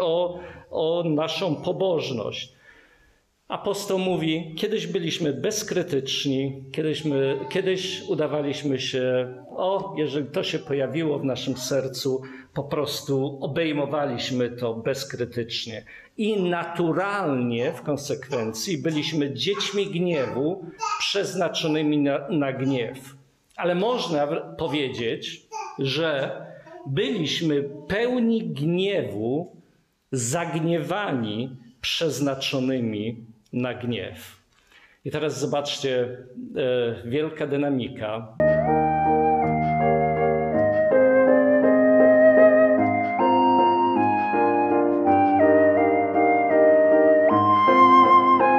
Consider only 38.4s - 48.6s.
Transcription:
38.40 38.66 D#2 soft
38.40 38.69 D#5 soft
38.67 39.01 A#3 soft
38.67 39.01 D#4 soft
38.67 39.02 A#4 soft
38.67 39.44 G5 soft
39.05 39.38 A#3 soft
39.05 39.38 D#4 soft
39.05 39.38 A#4 soft
39.42 39.78 D#2 soft
39.42 40.54 F5 soft
39.80 40.13 A#3 soft
39.80 40.13 G4 soft
39.80 40.13 C#5 soft
40.16 40.50 A#3 soft
40.16 40.50 G4 soft
40.16 40.50 C#5 soft
40.52 40.90 G#2 soft
40.52 40.94 D#5 soft
40.91 41.24 C4 soft
40.91 41.25 G#4 soft
40.91 41.25 C5 soft
40.91 41.29 C5 soft
41.27 41.60 C4 soft
41.27 41.60 G#4 soft
41.27 41.61 C5 soft
41.27 41.64 D5 soft
41.62 41.96 C4 soft
41.62 41.97 G#4 soft
41.62 41.97 C5 soft
41.62 42.78 D#5 medium
42.00 42.35 C4 soft
42.00 42.35 G#4 soft
42.00 42.35 C5 soft
42.37 42.75 C4 soft
42.37 42.75 G#4 soft
42.37 42.76 C5 soft
42.78 43.18 G#2 soft
42.78 43.21 F5 medium
43.19 43.54 C4 soft
43.19 43.55 F4 soft
43.19 43.56 C5 soft
43.19 43.98 A#5 medium
43.58 43.93 C4 soft
43.58 43.93 F4 soft
43.58 43.93 C5 soft
43.95 44.32 G#2 soft
43.95 44.79 G#5 medium
44.33 44.66 D4 soft
44.33 44.67 F4 soft
44.33 44.67 A#4 soft
44.70 45.03 D4 soft
44.70 45.03 F4 soft
44.70 45.03 A#4 soft
45.05 45.41 G2 soft
45.05 45.41 G5 medium
45.39 45.74 D#4 soft
45.39 45.74 G4 soft
45.39 45.74 A#4 soft
45.39 45.78 D#5 medium
45.77 46.10 D#4 soft
45.77 46.10 G4 soft
45.77 46.10 A#4 soft
45.77 46.13 F5 medium
46.14 46.48 D#4 soft
46.14 46.48 G4 soft
46.14 46.48 A#4 soft
46.14 46.52 F5 medium
46.50 46.87 D#4 soft
46.50 46.87 G4 soft
46.50 46.88 A#4 soft
46.50 47.31 D#5 medium
46.91 47.27 D#4 soft
46.91 47.27 G4 soft
46.91 47.28 A#4 soft
47.29 47.67 G#2 medium
47.29 48.42 C6 medium
47.67 48.00 C4 soft
47.67 48.00 F4 soft
47.67 48.00 C5 soft
48.03 48.36 C4 soft
48.03 48.37 F4 soft
48.03 48.37 C5 soft
48.39 48.58 C4 soft
48.39 48.58 F4 soft
48.39 48.58 C5 soft
48.39 48.58 G#5 medium

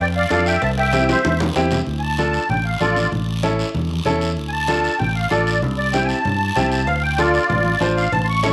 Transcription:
0.00 0.24 F2 medium
0.00 0.08 D5 medium
0.00 0.08 G5 loud
0.16 0.30 D5 medium
0.16 0.30 F5 medium
0.30 0.56 F2 medium
0.30 0.52 D4 medium
0.30 0.53 F4 medium
0.30 0.53 A4 medium
0.30 0.46 D5 medium
0.30 0.47 F5 medium
0.30 cowbell medium
0.30 high conga medium
0.30 low timbale medium
0.30 short guiro medium
0.46 0.62 E5 medium
0.46 0.61 G5 medium
0.46 short guiro medium
0.62 1.12 C2 loud
0.62 0.70 E5 medium
0.62 0.70 A5 medium
0.62 cowbell loud
0.62 high timbale medium
0.62 long guiro medium
0.78 1.08 E5 medium
0.78 1.10 G5 medium
0.78 high timbale medium
0.93 1.15 C4 medium
0.93 1.15 E4 medium
0.93 1.15 G4 medium
0.93 cowbell medium
0.93 high conga loud
0.93 low timbale medium
0.93 short guiro medium
1.09 1.39 C5 medium
1.09 1.39 E5 medium
1.09 high conga medium
1.09 low timbale medium
1.09 short guiro medium
1.24 1.50 E2 medium
1.24 cowbell medium
1.24 low conga medium
1.24 long guiro medium
1.40 low conga loud
1.40 low timbale medium
1.56 1.81 E2 medium
1.56 1.78 C4 medium
1.56 1.78 E4 medium
1.56 1.78 G4 medium
1.56 cowbell medium
1.56 low timbale medium
1.56 short guiro medium
1.71 low conga medium
1.71 low timbale medium
1.71 short guiro medium
1.87 2.37 D2 medium
1.87 high conga soft
1.87 long guiro medium
1.99 2.01 G#5 medium
2.03 2.48 A5 medium
2.18 2.40 D4 medium
2.18 2.40 F4 medium
2.18 2.41 A4 medium
2.18 high conga medium
2.18 short guiro medium
2.33 short guiro medium
2.49 2.74 A1 medium
2.49 2.65 G5 medium
2.49 high conga soft
2.49 low conga medium
2.49 long guiro medium
2.65 2.80 F5 medium
2.80 3.06 A1 medium
2.80 3.03 D4 medium
2.80 3.10 F4 medium
2.80 3.03 F4 medium
2.80 3.03 A4 medium
2.80 3.11 D5 medium
2.80 high conga medium
2.80 short guiro medium
2.96 high conga medium
2.96 short guiro medium
3.12 3.62 A1 medium
3.12 high conga soft
3.12 low conga medium
3.12 long guiro medium
3.43 3.65 C#4 medium
3.43 3.65 E4 medium
3.43 3.65 A4 medium
3.43 high conga medium
3.43 short guiro medium
3.59 short guiro medium
3.75 4.00 E2 medium
3.75 high conga soft
3.75 low conga medium
3.75 long guiro medium
3.90 high conga medium
4.05 4.37 E2 medium
4.05 4.28 C#4 medium
4.05 4.28 E4 medium
4.05 4.28 A4 medium
4.05 high conga medium
4.05 low conga medium
4.05 short guiro medium
4.21 short guiro medium
4.37 4.87 D2 loud
4.37 high conga soft
4.37 long guiro medium
4.48 4.51 G#5 medium
4.53 4.98 A5 loud
4.68 4.90 D4 medium
4.68 4.90 F4 medium
4.68 4.91 A4 medium
4.68 high conga loud
4.68 short guiro medium
4.84 short guiro medium
4.99 5.25 A1 medium
4.99 5.15 G5 medium
4.99 high conga soft
4.99 low conga medium
4.99 long guiro medium
5.16 5.31 F5 medium
5.30 5.63 A1 medium
5.30 5.53 D4 medium
5.30 5.53 F4 medium
5.30 5.53 A4 medium
5.30 5.61 D5 medium
5.30 high conga medium
5.30 short guiro medium
5.47 short guiro medium
5.62 6.13 C2 loud
5.62 high conga soft
5.62 low conga medium
5.62 long guiro medium
5.78 5.93 D5 medium
5.93 6.16 C4 medium
5.93 6.16 E4 medium
5.93 6.16 G4 medium
5.93 6.09 G5 medium
5.93 high conga medium
5.93 short guiro medium
6.04 6.07 G#5 medium
6.09 6.70 A5 medium
6.09 short guiro medium
6.25 6.50 G2 medium
6.25 high conga soft
6.25 low conga medium
6.25 long guiro medium
6.56 6.88 C2 medium
6.56 6.78 C4 medium
6.56 6.78 E4 medium
6.56 6.78 G4 medium
6.56 high conga medium
6.56 low conga medium
6.56 short guiro medium
6.72 6.87 A5 medium
6.72 short guiro medium
6.87 7.38 D2 medium
6.87 7.02 F5 medium
6.87 cowbell medium
6.87 high conga soft
6.87 long guiro medium
7.03 7.18 G5 medium
7.18 7.40 D4 medium
7.18 7.77 F4 medium
7.18 7.40 F4 medium
7.18 7.41 A4 medium
7.18 7.79 D5 medium
7.18 high conga medium
7.18 short guiro medium
7.34 short guiro medium
7.50 7.75 A1 medium
7.50 cowbell medium
7.50 high conga soft
7.50 low conga medium
7.50 long guiro medium
7.65 high conga medium
7.81 8.06 A1 medium
7.81 8.03 D4 medium
7.81 8.03 F4 medium
7.81 8.03 C5 medium
7.81 high conga medium
7.81 low timbale medium
7.81 short guiro medium
7.97 8.12 F5 medium
7.97 short guiro medium
8.12 8.53 A1 loud
8.12 8.28 A5 medium
8.12 cowbell loud
8.12 high conga soft
8.12 low conga medium
8.12 long guiro medium
8.24 8.27 C6 medium
8.29 8.53 C#6 medium
8.43 8.53 C#4 medium
8.43 8.53 E4 medium
8.43 8.53 A4 medium
8.43 high conga loud
8.43 short guiro medium

